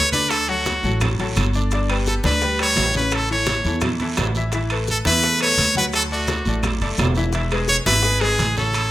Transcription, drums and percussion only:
0.12 high bongo, high conga, short guiro, maracas
0.31 high bongo, high conga, high timbale, long guiro, claves, maracas
0.48 high conga, maracas
0.66 high bongo, high conga, high timbale, short guiro, maracas
0.83 high bongo, high conga, short guiro, maracas
1.01 high bongo, high conga, low conga, high timbale, long guiro, claves, maracas
1.19 high bongo, high conga, high timbale, maracas
1.36 high bongo, low bongo, high conga, high timbale, short guiro, claves, maracas
1.53 high bongo, high conga, short guiro, maracas
1.71 high bongo, high timbale, long guiro, maracas
1.89 high conga, high timbale, claves, maracas
2.06 high bongo, high conga, short guiro, maracas
2.23 high bongo, high conga, high timbale, short guiro, maracas
2.41 high bongo, high conga, long guiro, maracas
2.59 high bongo, high conga, high timbale, claves, maracas
2.76 high bongo, low bongo, high conga, high timbale, low timbale, short guiro, maracas
2.93 high bongo, high conga, short guiro, maracas
3.11 high bongo, high conga, high timbale, long guiro, claves, maracas
3.28 high conga, maracas
3.46 high bongo, high conga, high timbale, short guiro, maracas
3.64 high bongo, high conga, short guiro, maracas
3.81 high bongo, high conga, low conga, high timbale, long guiro, claves, maracas
3.99 high bongo, high conga, low conga, high timbale, maracas
4.17 high bongo, low bongo, high conga, high timbale, low timbale, short guiro, claves, maracas
4.35 high bongo, high conga, short guiro, maracas
4.52 high bongo, high conga, high timbale, long guiro, maracas
4.70 high conga, high timbale, claves, maracas
4.87 high bongo, high conga, short guiro, maracas
5.05 high bongo, high conga, high timbale, short guiro, maracas
5.22 high bongo, high conga, maracas
5.40 high bongo, high conga, high timbale, claves, maracas
5.57 high bongo, low bongo, high conga, high timbale, short guiro, maracas
5.75 high bongo, high conga, short guiro, maracas
5.93 high bongo, high conga, high timbale, long guiro, claves, maracas
6.10 high conga, maracas
6.28 high bongo, high conga, high timbale, short guiro, maracas
6.45 high bongo, high conga, short guiro, maracas
6.63 high bongo, high conga, low conga, high timbale, long guiro, claves, maracas
6.81 high bongo, high conga, high timbale, maracas
6.97 high bongo, low bongo, high conga, high timbale, low timbale, short guiro, claves, maracas
7.15 high bongo, high conga, short guiro, maracas
7.33 high bongo, high conga, high timbale, long guiro, maracas
7.50 high conga, high timbale, claves, maracas
7.68 high bongo, high conga, short guiro, maracas
7.85 high bongo, high conga, high timbale, short guiro, maracas
8.03 high bongo, high conga, long guiro, maracas
8.21 high bongo, high conga, high timbale, claves, maracas
8.39 high bongo, low bongo, high conga, high timbale, short guiro, maracas
8.56 high bongo, high conga, short guiro, maracas
8.74 high bongo, high conga, high timbale, long guiro, claves, maracas

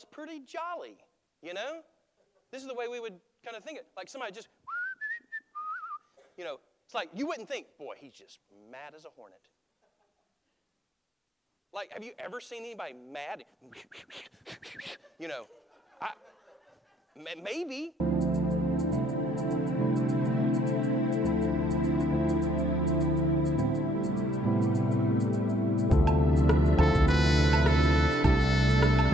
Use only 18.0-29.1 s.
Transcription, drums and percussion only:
18.21 shaker
18.34 shaker
18.51 shaker
18.79 shaker
18.93 shaker
19.09 shaker
19.38 shaker
19.51 shaker
19.67 shaker
19.96 shaker
20.09 shaker
20.25 shaker
20.54 shaker
20.67 shaker
20.83 shaker
21.12 shaker
21.26 shaker
21.42 shaker
21.71 shaker
21.84 shaker
22.00 shaker
22.29 shaker
22.42 shaker
22.58 shaker
22.87 shaker
23.01 shaker
23.17 shaker
23.46 shaker
23.59 shaker
23.75 shaker
24.04 shaker
24.17 shaker
24.33 shaker
24.62 shaker
24.75 shaker
24.91 shaker
25.20 shaker
25.33 shaker
25.49 shaker
25.78 shaker
25.91 kick, shaker
26.07 low woodblock, shaker
26.37 shaker
26.49 cross-stick, shaker
26.66 shaker
26.79 low woodblock
26.95 kick, shaker
27.08 shaker
27.24 shaker
27.53 low woodblock, shaker
27.66 cross-stick, shaker
27.82 shaker
28.12 shaker
28.24 kick, low woodblock, shaker
28.41 shaker
28.70 shaker
28.82 cross-stick, shaker
28.99 low woodblock, shaker

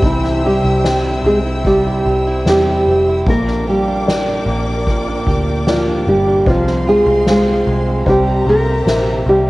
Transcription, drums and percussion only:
0.02 kick, ride
0.24 snare
0.43 ride
0.84 snare, ride
1.25 ride
1.65 kick, ride
2.05 ride
2.45 snare, ride
2.86 ride
3.27 kick, ride
3.47 snare
3.68 ride
4.08 snare, ride
4.47 ride
4.87 kick, ride
5.26 kick, ride
5.66 snare, ride
6.07 ride
6.46 kick, ride
6.67 snare
6.86 ride
7.26 snare, ride
7.66 ride
8.06 kick, ride
8.47 ride
8.86 snare, ride
9.27 ride

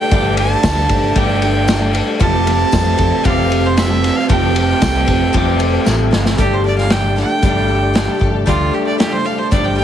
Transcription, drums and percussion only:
0.11 kick, ride
0.37 ride
0.63 kick, snare, ride, tambourine
0.89 kick, ride
1.16 kick, ride
1.42 ride
1.68 snare, ride, tambourine
1.95 ride
2.20 kick, ride
2.47 snare, ride
2.72 kick, snare, ride, tambourine
2.98 kick, ride
3.25 kick, ride
3.52 ride
3.77 snare, ride, tambourine
4.04 snare, ride
4.29 kick, ride
4.56 ride
4.82 kick, snare, ride, tambourine
5.08 kick, ride
5.34 kick, ride
5.60 ride
5.86 snare, tambourine
6.13 snare
6.26 snare
6.38 kick, closed hi-hat
6.78 snare
6.90 snare, closed hi-hat
7.17 snare
7.43 kick, closed hi-hat
7.95 snare, closed hi-hat
8.21 kick
8.47 kick, closed hi-hat
9.00 snare, closed hi-hat
9.52 kick, closed hi-hat

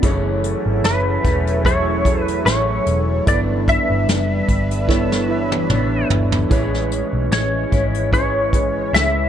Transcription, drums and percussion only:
0.03 kick, closed hi-hat
0.44 closed hi-hat
0.84 snare, closed hi-hat
1.24 kick, closed hi-hat
1.47 closed hi-hat
1.65 kick, closed hi-hat
2.05 kick, closed hi-hat
2.28 closed hi-hat
2.47 snare, closed hi-hat
2.86 closed hi-hat
3.27 kick, closed hi-hat
3.68 kick, closed hi-hat
4.08 snare, closed hi-hat
4.48 kick, closed hi-hat
4.71 closed hi-hat
4.89 kick, snare
5.12 snare
5.52 high tom
5.70 mid tom
6.10 floor tom
6.32 floor tom
6.51 kick, closed hi-hat
6.74 snare
6.92 closed hi-hat
7.32 snare, closed hi-hat
7.72 kick, closed hi-hat
7.94 closed hi-hat
8.13 kick, closed hi-hat
8.53 kick, closed hi-hat
8.95 snare, closed hi-hat

